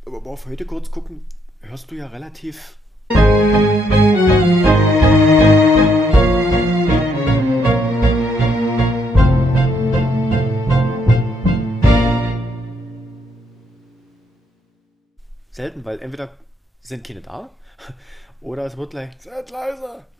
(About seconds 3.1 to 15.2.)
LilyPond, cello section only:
\new Staff \with { instrumentName = "Cello section" } { \clef bass \time 4/4 \key bes \minor \tempo 4 = 80 aes4 \tuplet 3/2 { aes8 ges8 f8 } ees2 | f4 \tuplet 3/2 { ees8 des8 c8 } bes,2 | a,2.~ a,8 bes8 | r1 | }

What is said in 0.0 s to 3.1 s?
Aber auf heute kurz gucken, hörst du ja relativ